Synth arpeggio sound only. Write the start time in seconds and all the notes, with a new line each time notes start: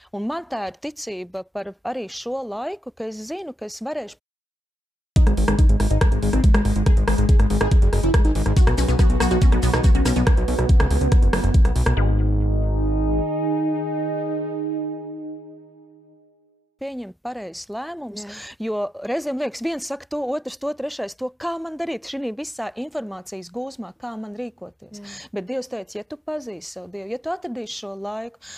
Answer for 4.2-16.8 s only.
8.57 F#4
8.67 F#4
8.78 C#4
8.88 B3
8.99 B3
9.20 F#4
9.31 F#4
9.42 C#4
9.52 B3
9.63 B3
9.84 F#4
9.95 F#4
10.05 C#4
10.16 B3
11.97 G#3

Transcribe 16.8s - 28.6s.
pieņemt pareizus lēmumus. Jo reizēm liekas, viens saka to, otrs to, trešais to, kā man darīt šī visā informācijas gūzmā, kā man rīkoties. Jā. Bet Dievs teica, ja tu pazīsi savu Dievu, ja tu atradīsi šo laiku,